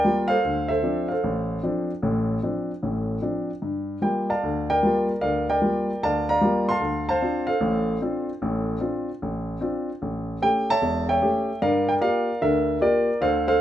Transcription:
Already playing: A#4 D5 F5 G5
0.04 G3 A#3 F4
0.28 A4 C5 F5
0.44 D2
0.68 A4 C5 E5
0.83 F3 C4 D4
1.08 A4 C5 F5
1.24 A1
1.63 F3 C4 D4
2.02 A1 A2
2.43 F3 C4 D4
2.83 A1 A2
3.22 F3 C4 D4
3.62 G2
4.02 G3 A#3 F4 G5
4.30 D5 F5 A5
4.43 D2
4.70 A#4 D5 G5
4.83 G3 A#3 F4
5.21 D2 A#4 D5 F5
5.50 A#4 D5 G5
5.62 G3 A#3 F4
6.03 D2 D5 F5 A5
6.29 D5 F5 A#5
6.41 G3 A#3 F4
6.69 F5 A5 C6
6.80 D2
7.09 C5 F5 A5
7.22 C4 D4 F4
7.47 A4 C5 F5
7.61 A1 A2
8.02 C4 D4 F4
8.42 A1 A2
8.80 C4 D4 F4
9.22 A1
9.61 C4 D4 F4
10.02 A1
10.42 A3 C#4 G4 G5
10.70 C#5 E5 A5
10.82 E1 E2
11.09 C#5 E5 G5
11.22 A3 C#4 G4
11.62 G2 A#4 D5 F5
11.89 G5
12.01 A#3 F4 G4 A#4 D5 F5
12.42 D2 D3 A#4 E5
12.80 A#3 F4 G4 A#4 D5
13.21 D2 D3 A4 C5 F5
13.48 A4 C5 F5

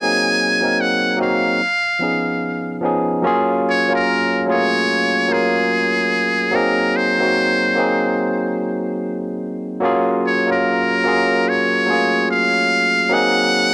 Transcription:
Already playing: F#3 A#3 C4 D#4 G#5
0.00 G#4
0.61 F#3 A#3 C4 D#4
0.65 A#4
0.81 F#5
1.17 F#3 A#3 C4 D#4
1.21 F#4 F5
1.99 F3 B3 C#4 D#4
2.03 G#4
2.81 F3 B3 C#4 D#4
2.86 G#4
3.22 F#3 A#3 C#4 F4
3.27 G#4
3.69 C#5
3.88 F#3 A#3 C#4 F4
3.93 A#4
4.46 F#3 A3 C#4 F4
4.50 A#3 G#4 C#5
5.28 F#3 A#3 C#4 F4
5.32 G#4 A#4
6.51 F#3 A#3 C4 D#4 A#4
6.56 G#4
6.96 C5
7.19 F#3 A#3 C4 D#4
7.23 F#4
7.75 F#3 A#3 C4 D#4
7.80 G#4
9.80 F#3 A#3 C#4 F4
9.85 G#4
10.26 C#5
10.47 F#3 A#3 C#4 F4
10.51 A#4
11.04 F#3 A#3 C#4 F4
11.08 G#4
11.49 C#5
11.86 F#3 A3 C#4 F4
11.90 A#3 G#4
12.30 F5
13.09 F#3 A#3 C4 D#4 G#4 F#5

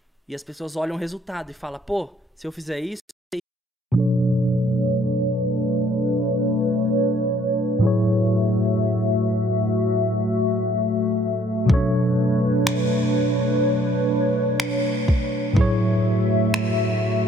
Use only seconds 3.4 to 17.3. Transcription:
3.92 B2 F#3 A3 D4 B4 C#5
3.98 A4 C#5
5.89 C#5
7.79 A2 F#3 A3 E4 F#4 E5
7.85 G#4 C#5
11.66 B2 F#3 C#4 D4 B4 C#5, kick
11.72 A4 C#5
11.76 D4
12.67 finger snap
14.60 finger snap
15.08 kick
15.53 A2 F#3 A3 E4 F#4 E5, kick
15.59 G#4 C#5
16.54 finger snap

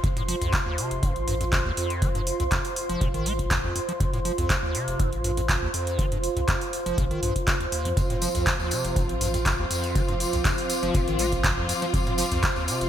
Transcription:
Already playing: F4 C5 C6
0.04 F1 F2, kick, closed hi-hat
0.17 A2, closed hi-hat
0.28 F3, open hi-hat
0.41 C2 F2, closed hi-hat
0.53 D#2, kick, clap, closed hi-hat
0.66 D#2
0.78 C3, open hi-hat
0.91 F1, closed hi-hat
1.03 D#1 G2, kick, closed hi-hat
1.16 A1, closed hi-hat
1.28 G2, open hi-hat
1.41 F2, closed hi-hat
1.52 F2, kick, clap, closed hi-hat
1.65 D#2
1.77 F2, open hi-hat
1.90 closed hi-hat
2.02 F1 F3, kick, closed hi-hat
2.15 G2, closed hi-hat
2.27 open hi-hat
2.40 C2 F2, closed hi-hat
2.52 F2, kick, clap, closed hi-hat
2.65 open hi-hat
2.76 open hi-hat
2.89 F1 F3, closed hi-hat
3.01 D#1 A2, kick, closed hi-hat
3.14 A1 D#3, closed hi-hat
3.26 A3, open hi-hat
3.39 kick, closed hi-hat
3.51 F2, kick, clap, closed hi-hat
3.64 F2
3.76 F2, open hi-hat
3.89 F3, closed hi-hat
4.00 F1 F2, kick, closed hi-hat
4.13 A2, closed hi-hat
4.25 F3, open hi-hat
4.38 C2 F2, closed hi-hat
4.50 D#2, kick, clap, closed hi-hat
4.63 D#2
4.75 C3, open hi-hat
4.88 F1, closed hi-hat
5.00 D#1 G2, kick, closed hi-hat
5.13 A1, closed hi-hat
5.24 G2, open hi-hat
5.37 F2, closed hi-hat
5.49 F2, kick, clap, closed hi-hat
5.62 D#2
5.74 F2, open hi-hat
5.87 closed hi-hat
5.99 F1 F3, kick, closed hi-hat
6.12 G2, closed hi-hat
6.24 open hi-hat
6.37 C2 F2, closed hi-hat
6.48 F2, kick, clap, closed hi-hat
6.61 open hi-hat
6.73 open hi-hat
6.86 F1 F3, closed hi-hat
6.98 A#1 A2, kick, closed hi-hat
7.11 D#3, closed hi-hat
7.23 A#1 G2, open hi-hat
7.36 kick, closed hi-hat
7.47 F1, kick, clap, closed hi-hat
7.61 D#2, closed hi-hat
7.72 D#2, open hi-hat
7.85 F2, closed hi-hat
7.97 F1 F2 F3 C4 F4, kick, closed hi-hat, tambourine
8.10 A2, closed hi-hat
8.22 F3, open hi-hat, tambourine
8.35 C2 F2, closed hi-hat, tambourine
8.47 D#2, kick, clap, closed hi-hat, tambourine
8.60 D#2, tambourine
8.71 C3, open hi-hat, tambourine
8.85 F1, closed hi-hat, tambourine
8.96 D#1 G2, kick, closed hi-hat, tambourine
9.09 A1, closed hi-hat
9.21 G2, open hi-hat, tambourine
9.34 F2, closed hi-hat, tambourine
9.46 F2, kick, clap, closed hi-hat, tambourine
9.59 D#2
9.71 F2, open hi-hat, tambourine
9.81 D6, closed hi-hat, tambourine
9.95 F1 F3, kick, closed hi-hat, tambourine
10.08 G2, closed hi-hat
10.20 open hi-hat, tambourine
10.33 C2 F2, closed hi-hat, tambourine
10.45 F2, kick, clap, closed hi-hat, tambourine
10.58 open hi-hat, tambourine
10.69 open hi-hat, tambourine
10.83 F1 F3, closed hi-hat, tambourine
10.94 D#1 A2, kick, closed hi-hat, tambourine
11.08 A1 D#3, closed hi-hat
11.19 A3, open hi-hat, tambourine
11.31 kick, closed hi-hat, tambourine
11.44 F2, kick, clap, closed hi-hat, tambourine
11.57 F2
11.69 F2, open hi-hat, tambourine
11.82 F3, closed hi-hat, tambourine
11.94 F1 F2, kick, closed hi-hat, tambourine
12.07 A2, closed hi-hat
12.18 F3, open hi-hat, tambourine
12.31 C2 F2, closed hi-hat, tambourine
12.43 D#2, kick, clap, closed hi-hat, tambourine
12.56 D#2, tambourine
12.68 C3, open hi-hat, tambourine
12.81 F1, closed hi-hat, tambourine

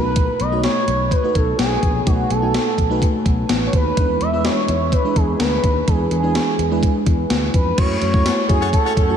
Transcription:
Already playing: B1 B2 A3 D#4 F#4 B4
0.16 kick, closed hi-hat
0.40 B1 D#5, closed hi-hat
0.51 A3 D#4 F#4 C#5
0.64 C#5, snare, closed hi-hat
0.88 B1, closed hi-hat
1.11 B4, kick, closed hi-hat
1.23 A3 D#4 F#4 B4
1.30 B4
1.35 B1 A4, kick, closed hi-hat
1.58 B1 G#4, snare, closed hi-hat
1.83 A#1 B2, kick, closed hi-hat
2.06 B1 A3 D#4 F#4 B4, kick, closed hi-hat
2.30 B1 A4, closed hi-hat
2.42 A3 D#4 F#4 G#5
2.54 snare, closed hi-hat
2.78 B1, kick, closed hi-hat
2.90 A3 D#4 F#4 B4
3.02 kick, closed hi-hat
3.26 B1, kick, closed hi-hat
3.49 A1, snare, closed hi-hat
3.67 C#5
3.73 D#2 B4, kick, closed hi-hat
3.97 E2 E3 G#3 D4 E4 B4, kick, closed hi-hat
4.21 E2 E5, closed hi-hat
4.33 G#3 D4 E4 B4
4.45 C#5, snare, closed hi-hat
4.68 E2, closed hi-hat
4.92 B4, kick, closed hi-hat
5.04 G#3 D4 E4 B4
5.16 E2 G#4, kick, closed hi-hat
5.40 D2 B4, snare, closed hi-hat
5.64 D#2, kick, closed hi-hat
5.88 E2 E3 G#3 D4 E4 G#4 B4, kick, closed hi-hat
6.11 E2 G#4, closed hi-hat
6.23 G#3 D4 E4 B4
6.35 snare, closed hi-hat
6.59 E2, closed hi-hat
6.71 G#3 D4 E4 B4
6.83 kick, closed hi-hat
7.06 E2, kick, closed hi-hat
7.30 D2, snare, closed hi-hat
7.54 F2 B4, kick, closed hi-hat
7.78 F#2 A3 E4 F#4 C#5, kick, closed hi-hat, crash
8.01 F#2 C#5, closed hi-hat
8.14 A3 E4 F#4 C#5, kick
8.26 A3 C#4 F#4 C#5, snare, closed hi-hat, tambourine
8.49 F#2 A3 E4 F#4 G#4 C#5, kick, closed hi-hat
8.61 A3 C#4 F#4 C#5
8.73 A4, kick, closed hi-hat
8.85 A3 C#4 F#4 C#5
8.97 F#2, kick, closed hi-hat
9.09 A3 E4 F#4 C#5

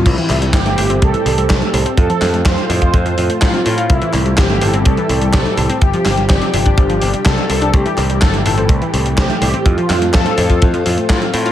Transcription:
0.06 C2 A2 E3 G3 A3 C4 E4 G4, kick, closed hi-hat, crash
0.18 E3, closed hi-hat
0.30 C2 A2, clap, open hi-hat
0.42 G3, closed hi-hat
0.53 G1 A2 G4, kick, snare, clap, closed hi-hat
0.66 A3, closed hi-hat
0.78 G1 A2 G4, open hi-hat
0.90 C4, closed hi-hat
1.02 C2 A2 A4, kick, closed hi-hat
1.14 E3, closed hi-hat
1.26 C2 A2, open hi-hat
1.38 G3, closed hi-hat
1.50 C2 A2, kick, snare, clap, closed hi-hat
1.62 A3, closed hi-hat
1.74 C2 A2, open hi-hat
1.86 C4, closed hi-hat
1.97 F2 A2 F4 A4, kick, closed hi-hat
2.10 F3, closed hi-hat
2.22 F2 A2, snare, clap, open hi-hat
2.34 A3, closed hi-hat
2.45 F2 A2 C5, kick, snare, clap, closed hi-hat
2.58 C4, closed hi-hat
2.70 F2 A2, open hi-hat
2.82 F4, kick, closed hi-hat
2.94 F2 A2, kick, closed hi-hat
3.06 F3, closed hi-hat
3.18 F2 A2, open hi-hat
3.30 A3, closed hi-hat
3.42 A2 F4, kick, snare, clap, closed hi-hat
3.54 C4, closed hi-hat
3.66 A2 F4, open hi-hat
3.78 F4, closed hi-hat
3.90 C2 A2 E3 G3 E4 G4, kick, closed hi-hat
4.02 E3, closed hi-hat
4.14 C2 A2, clap, open hi-hat
4.26 G3, closed hi-hat
4.38 G1 A2 G4, kick, snare, clap, closed hi-hat
4.50 A3, closed hi-hat
4.61 G1 A2 A4, open hi-hat
4.74 C4, closed hi-hat
4.85 C2 A2 A4, kick, closed hi-hat
4.97 E3, closed hi-hat
5.09 C2 A2, open hi-hat
5.22 G3, closed hi-hat
5.34 C2 A2, kick, snare, clap, closed hi-hat
5.46 A3, closed hi-hat
5.57 C2 A2, open hi-hat
5.70 C4, closed hi-hat
5.82 G1 C3 F3 G3 D4 G4, kick, closed hi-hat
5.94 F3, closed hi-hat
6.06 G1 C3, snare, clap, open hi-hat
6.18 G3, closed hi-hat
6.29 G1 C3 G4, kick, snare, clap, closed hi-hat
6.41 C4, closed hi-hat
6.54 G1 C3, open hi-hat
6.65 D4, kick, closed hi-hat
6.77 G1 C3, kick, closed hi-hat
6.90 F3, closed hi-hat
7.02 G1 C3, open hi-hat
7.14 G3, closed hi-hat
7.26 C2 C3 A4, kick, snare, clap, closed hi-hat
7.38 C4, closed hi-hat
7.50 C2 C3 A4, open hi-hat
7.62 D4, closed hi-hat
7.74 C2 A2 E3 A3 G4, kick, closed hi-hat
7.86 E3, closed hi-hat
7.98 C2 A2, clap, open hi-hat
8.10 G3, closed hi-hat
8.22 G1 A2 A4, kick, snare, clap, closed hi-hat
8.34 A3, closed hi-hat
8.46 G1 A2 A4, open hi-hat
8.58 C4, closed hi-hat
8.69 C2 A2, kick, closed hi-hat
8.82 E3, closed hi-hat
8.94 C2 A2, open hi-hat
9.06 G3, closed hi-hat
9.18 C2 A2 G4, kick, snare, clap, closed hi-hat
9.30 A3, closed hi-hat
9.42 C2 A2 G4, open hi-hat
9.54 C4, closed hi-hat
9.66 F2 A2 C4 F4, kick, closed hi-hat
9.78 F3, closed hi-hat
9.90 F2 A2, snare, clap, open hi-hat
10.02 A3, closed hi-hat
10.14 F2 A2 A4, kick, snare, clap, closed hi-hat
10.26 C4, closed hi-hat
10.38 F2 A2 A4, open hi-hat
10.50 F4, kick, closed hi-hat
10.62 F2 A2, kick, closed hi-hat
10.74 F3, closed hi-hat
10.86 F2 A2, open hi-hat
10.98 A3, closed hi-hat
11.09 A2 F4, kick, snare, clap, closed hi-hat
11.22 C4, closed hi-hat
11.34 A2 F4, open hi-hat
11.46 F4, closed hi-hat

